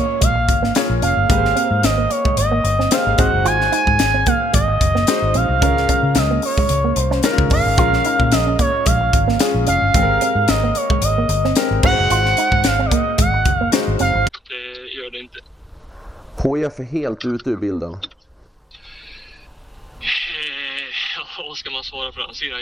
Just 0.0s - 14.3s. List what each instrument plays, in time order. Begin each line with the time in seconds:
Already playing: grand piano A#3 F4 G#4 C#5, analog synth lead C#5
0.21 fingered electric bass A#1, clean electric guitar G#3, analog synth lead F5, kick, closed hi-hat
0.36 muted clean electric guitar stroke
0.48 fingered electric bass G#1, kick, closed hi-hat
0.62 clean electric guitar A#3, snare
0.75 grand piano A#3 F4 G#4 C#5, snare, closed hi-hat
0.90 fingered electric bass A#1
1.02 fingered electric bass F1, clean electric guitar C#4, analog synth lead F5, closed hi-hat
1.17 fingered electric bass G1
1.29 fingered electric bass G#1, clean electric guitar G#3, grand piano A#3 G4 G#4 B4, kick, closed hi-hat
1.37 grand piano C5
1.43 muted clean electric guitar stroke, snare
1.56 clean electric guitar C4, closed hi-hat
1.71 fingered electric bass G#2
1.83 fingered electric bass G#1, analog synth lead D#5, snare, closed hi-hat
1.98 clean electric guitar A#3
2.10 analog synth lead C#5, muted clean electric guitar stroke, closed hi-hat
2.25 clean electric guitar G#3, kick
2.37 fingered electric bass G#1, analog synth lead D#5, closed hi-hat
2.51 clean electric guitar A#3
2.64 fingered electric bass G1, muted clean electric guitar stroke, closed hi-hat
2.79 clean electric guitar C4, snare
2.91 grand piano A#3 G4 G#4 C5, analog synth lead F5, snare, closed hi-hat
3.07 fingered electric bass G#1
3.18 fingered electric bass G#1, grand piano G#3 D#4 F#4 C5, clean electric guitar C4, analog synth lead F#5, kick, closed hi-hat
3.33 fingered electric bass F#1
3.45 fingered electric bass G#1, clean electric guitar F4, analog synth lead G#5, closed hi-hat
3.61 snare
3.72 clean electric guitar D#4, analog synth lead G#5, closed hi-hat
3.87 fingered electric bass G#2, muted clean electric guitar stroke, kick
3.99 fingered electric bass G#1, muted clean electric guitar stroke, snare, closed hi-hat
4.14 clean electric guitar C4
4.26 clean electric guitar A#3, analog synth lead F5, kick, closed hi-hat
4.53 fingered electric bass G#1, clean electric guitar G#3, analog synth lead D#5, kick, closed hi-hat
4.68 muted clean electric guitar stroke
4.81 fingered electric bass F#1, kick, closed hi-hat
4.95 clean electric guitar A#3, snare
5.07 grand piano G#3 D#4 F#4 C5, snare, closed hi-hat
5.22 fingered electric bass G#1
5.34 fingered electric bass A#1, clean electric guitar C4, analog synth lead F5, closed hi-hat
5.49 fingered electric bass C2
5.61 fingered electric bass C#2, grand piano G#3 C#4 F4 A#4, clean electric guitar C#4, kick, closed hi-hat
5.77 muted clean electric guitar stroke, snare
5.89 clean electric guitar C#4, kick, closed hi-hat
6.03 fingered electric bass C#3
6.15 fingered electric bass C#2, analog synth lead D#5, snare, closed hi-hat
6.31 clean electric guitar A#3
6.42 analog synth lead C#5, muted clean electric guitar stroke, open hi-hat
6.58 clean electric guitar G#3, kick
6.69 fingered electric bass C#2, closed hi-hat
6.84 clean electric guitar A#3
6.96 fingered electric bass C2, analog synth lead C5, muted clean electric guitar stroke, closed hi-hat
7.11 clean electric guitar C#4, snare
7.23 grand piano G#3 C#4 D#4 A#4, snare, closed hi-hat
7.31 grand piano F4
7.38 fingered electric bass C#2, kick
7.50 fingered electric bass G1, clean electric guitar C#4, analog synth lead F5, kick, open hi-hat
7.66 fingered electric bass G#1
7.78 fingered electric bass A#1, grand piano G#3 C#4 F4 A#4, clean electric guitar F4, kick, closed hi-hat
7.93 snare
8.05 clean electric guitar D#4, closed hi-hat
8.19 fingered electric bass A#2, muted clean electric guitar stroke, kick
8.32 fingered electric bass A#1, analog synth lead D#5, muted clean electric guitar stroke, snare, closed hi-hat
8.47 clean electric guitar C#4
8.59 clean electric guitar A#3, analog synth lead C#5, kick, closed hi-hat
8.86 fingered electric bass A#1, clean electric guitar G#3, analog synth lead F5, kick, closed hi-hat
9.01 muted clean electric guitar stroke
9.13 fingered electric bass G#1, kick, closed hi-hat
9.28 clean electric guitar A#3, snare
9.39 grand piano G#3 C#4 F4 G#4, snare, closed hi-hat
9.54 fingered electric bass A#1
9.67 fingered electric bass F1, clean electric guitar C#4, analog synth lead F5, closed hi-hat
9.82 fingered electric bass G1
9.94 fingered electric bass G#1, clean electric guitar G#3, grand piano G#3 C4 G4 A4, kick, closed hi-hat
10.02 grand piano A#4
10.10 muted clean electric guitar stroke
10.21 clean electric guitar C4, closed hi-hat
10.35 fingered electric bass G#2
10.48 fingered electric bass G#1, analog synth lead D#5, snare, closed hi-hat
10.63 clean electric guitar A#3
10.75 analog synth lead C#5, muted clean electric guitar stroke, closed hi-hat
10.90 clean electric guitar G#3, kick
11.02 fingered electric bass G#1, analog synth lead D#5, closed hi-hat
11.18 clean electric guitar A#3
11.29 fingered electric bass G1, muted clean electric guitar stroke, closed hi-hat
11.45 clean electric guitar C4, snare
11.56 grand piano G#3 C4 G4 A#4, snare, closed hi-hat
11.71 fingered electric bass G#1
11.83 fingered electric bass G#1, grand piano G#3 D#4 F#4 B4, clean electric guitar C4, analog synth lead F#5, kick, crash
11.91 grand piano C5
11.98 fingered electric bass F#1
12.10 fingered electric bass G#1, clean electric guitar F4, closed hi-hat
12.26 snare
12.37 clean electric guitar D#4, closed hi-hat
12.52 fingered electric bass G#2, muted clean electric guitar stroke, kick
12.64 fingered electric bass G#1, analog synth lead F5, muted clean electric guitar stroke, snare, closed hi-hat
12.79 clean electric guitar C4
12.86 analog synth lead D5
12.91 clean electric guitar A#3, analog synth lead D#5, kick, closed hi-hat
13.18 fingered electric bass G#1, clean electric guitar G#3, analog synth lead F#5, kick, closed hi-hat
13.34 muted clean electric guitar stroke
13.45 fingered electric bass F#1, kick, closed hi-hat
13.57 analog synth lead F5
13.61 clean electric guitar A#3
13.72 grand piano G#3 D#4 F#4 C5, snare, closed hi-hat
13.88 fingered electric bass G#1
13.99 fingered electric bass F#1, clean electric guitar C4, analog synth lead F5, closed hi-hat
14.15 fingered electric bass G#1
14.26 grand piano G#3